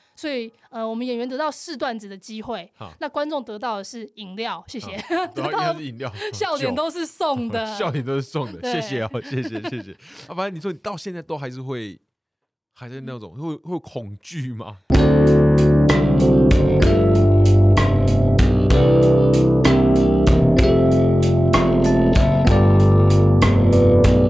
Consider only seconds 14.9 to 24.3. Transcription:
14.90 18.67 A3 medium
14.90 16.78 C4 medium
14.90 16.79 D4 medium
14.94 15.85 D2 medium
14.94 15.85 D3 medium
14.94 16.20 F#3 soft
14.94 16.81 F#3 medium
14.94 16.20 C4 soft
14.94 16.82 C4 medium
14.94 16.81 D4 medium
14.94 16.20 E4 soft
14.94 16.79 F#4 medium
14.94 16.80 A4 medium
14.94 kick medium
14.94 closed hi-hat medium
14.99 16.81 D5 medium
15.27 closed hi-hat soft
15.58 closed hi-hat medium
15.89 16.48 C2 medium
15.89 cross-stick medium
15.89 closed hi-hat medium
16.20 16.49 F#3 soft
16.20 16.49 C4 soft
16.20 16.49 E4 soft
16.20 16.80 F#4 medium
16.20 16.80 A4 medium
16.20 16.85 C5 medium
16.20 closed hi-hat soft
16.51 16.80 F#1 medium
16.51 kick medium
16.51 closed hi-hat medium
16.80 17.73 G1 medium
16.80 17.73 G2 medium
16.80 17.24 F3 soft
16.80 18.69 F3 medium
16.80 17.25 A3 soft
16.80 18.66 B3 medium
16.80 17.14 B3 soft
16.80 17.15 D4 medium
16.80 18.67 F4 medium
16.80 17.73 F4 medium
16.80 18.68 G4 medium
16.80 16.97 A4 medium
16.80 19.63 B4 medium
16.80 17.25 E5 soft
16.80 18.70 E5 medium
16.80 kick medium
16.80 closed hi-hat medium
16.85 18.69 A4 soft
16.85 18.69 E5 medium
17.15 17.78 B3 medium
17.15 17.78 D4 soft
17.15 17.78 G4 medium
17.15 closed hi-hat soft
17.45 closed hi-hat medium
17.77 18.36 F1 medium
17.77 18.07 B3 soft
17.77 18.68 D4 soft
17.77 18.75 G4 medium
17.77 cross-stick medium
17.77 closed hi-hat medium
18.07 18.36 F3 soft
18.07 18.37 A3 soft
18.07 18.37 B3 soft
18.07 18.37 E5 soft
18.07 closed hi-hat soft
18.38 18.68 B1 medium
18.38 kick medium
18.38 closed hi-hat medium
18.70 19.61 C2 medium
18.70 19.62 C3 medium
18.70 19.60 E3 soft
18.70 19.64 E3 medium
18.70 19.63 C4 medium
18.70 20.57 C4 medium
18.70 19.64 D4 medium
18.70 19.61 D4 medium
18.70 18.77 D#4 soft
18.70 19.61 E4 medium
18.70 19.64 G4 soft
18.70 19.68 A4 medium
18.70 19.61 B4 soft
18.70 19.66 B4 soft
18.70 19.66 D5 medium
18.70 kick loud
18.70 closed hi-hat medium
18.77 19.64 E4 medium
19.02 closed hi-hat soft
19.33 closed hi-hat medium
19.64 20.24 C2 medium
19.64 20.56 C3 soft
19.64 20.55 E3 soft
19.64 24.30 G3 medium
19.64 20.58 A#3 medium
19.64 20.56 A#3 soft
19.64 20.56 C4 soft
19.64 20.56 D4 soft
19.64 20.59 E4 soft
19.64 20.56 E4 medium
19.64 20.59 G4 soft
19.64 20.63 G4 medium
19.64 20.60 A#4 soft
19.64 22.45 E5 medium
19.64 20.60 E5 medium
19.64 cross-stick medium
19.64 closed hi-hat medium
19.95 closed hi-hat soft
20.26 20.56 E1 medium
20.26 kick medium
20.26 closed hi-hat medium
20.57 21.49 F1 medium
20.57 22.46 F3 medium
20.57 21.01 G3 soft
20.57 22.13 A3 soft
20.57 24.30 A3 medium
20.57 22.43 C4 medium
20.57 22.13 C4 soft
20.57 22.43 F4 medium
20.57 22.13 F4 medium
20.57 22.44 G4 medium
20.57 21.01 E5 soft
20.57 kick medium
20.57 closed hi-hat medium
20.62 20.67 G#4 soft
20.62 22.15 E5 medium
20.68 22.48 A4 medium
20.91 closed hi-hat soft
21.22 closed hi-hat medium
21.53 22.13 E1 medium
21.53 cross-stick medium
21.53 closed hi-hat medium
21.84 22.15 A5 medium
21.84 closed hi-hat soft
22.15 22.45 F#1 medium
22.15 22.46 E5 soft
22.15 kick medium
22.15 closed hi-hat medium
22.45 23.38 G1 medium
22.45 23.38 G2 medium
22.45 24.30 A3 soft
22.45 24.30 B3 medium
22.45 24.30 B3 soft
22.45 24.30 F4 medium
22.45 23.72 F4 medium
22.45 24.30 G4 medium
22.45 24.30 B4 medium
22.45 kick loud
22.45 closed hi-hat medium
22.50 24.30 A4 medium
22.50 24.30 D5 medium
22.80 closed hi-hat soft
23.10 closed hi-hat medium
23.42 24.01 F1 medium
23.42 cross-stick medium
23.42 closed hi-hat medium
23.72 24.30 F4 medium
23.72 24.30 B4 medium
23.72 24.30 D5 medium
23.72 closed hi-hat soft
24.04 24.30 B1 medium
24.04 kick medium
24.04 closed hi-hat medium

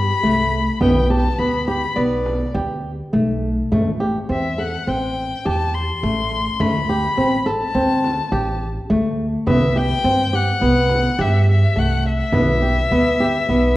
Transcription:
0.00 0.10 G2 medium
0.00 0.82 B5 medium
0.23 0.68 C2 medium
0.23 0.59 A3 medium
0.81 1.26 B1 medium
0.81 0.99 B3 medium
0.81 1.12 G5 medium
0.81 frame drum medium
1.10 1.28 G4 medium
1.10 1.40 A5 medium
1.38 1.83 D2 medium
1.38 1.57 B3 medium
1.38 1.66 B5 medium
1.67 1.85 G4 medium
1.67 1.98 B5 medium
1.96 2.42 B1 medium
1.96 2.32 B3 medium
1.96 2.54 D5 medium
1.96 frame drum soft
2.26 frame drum soft
2.55 3.00 D2 medium
2.55 2.90 G4 medium
2.55 frame drum soft
3.13 3.58 B1 medium
3.13 3.49 A3 medium
3.13 frame drum soft
3.43 frame drum soft
3.72 4.17 A1 medium
3.72 3.89 A3 medium
3.72 frame drum soft
4.00 4.18 G4 medium
4.29 4.75 E2 medium
4.29 4.47 C4 medium
4.29 4.61 E5 medium
4.58 4.76 A4 medium
4.58 4.90 F#5 medium
4.87 5.32 A1 medium
4.87 5.23 C4 medium
4.87 5.47 G5 medium
4.87 frame drum soft
5.45 5.90 E2 medium
5.45 5.81 G4 medium
5.45 5.76 A5 medium
5.74 6.62 C6 medium
6.03 6.48 A1 medium
6.03 6.39 A3 medium
6.32 frame drum soft
6.60 7.05 D2 medium
6.60 6.78 A3 medium
6.60 7.49 B5 medium
6.60 frame drum soft
6.89 7.07 G4 medium
7.17 7.62 A1 medium
7.17 7.35 C4 medium
7.46 7.64 A4 medium
7.46 8.62 A5 medium
7.75 8.19 D2 medium
7.75 8.10 C4 medium
8.04 frame drum soft
8.32 8.77 A1 medium
8.32 8.68 G4 medium
8.90 9.35 D2 medium
8.90 9.25 A3 medium
9.20 frame drum soft
9.47 9.92 C2 medium
9.47 9.65 B3 medium
9.47 9.79 E5 medium
9.47 frame drum medium
9.76 9.94 G4 medium
9.76 10.37 G5 loud
10.04 10.49 G2 medium
10.04 10.22 C4 medium
10.33 10.51 G4 medium
10.33 11.22 F#5 loud
10.61 11.06 C2 medium
10.61 10.97 B3 medium
10.61 frame drum soft
10.89 frame drum soft
11.19 11.63 G2 loud
11.19 11.54 G4 medium
11.19 11.49 E5 medium
11.51 11.80 E5 medium
11.76 12.21 C2 medium
11.76 12.11 A3 medium
11.76 12.06 F#5 medium
12.05 13.76 E5 medium
12.05 frame drum soft
12.33 12.78 B1 medium
12.33 12.51 B3 medium
12.33 frame drum medium
12.62 12.80 G4 medium
12.62 frame drum soft
12.91 13.36 D2 medium
12.91 13.09 B3 medium
12.91 frame drum soft
13.20 13.38 G4 medium
13.49 13.76 B1 medium
13.49 13.76 B3 medium

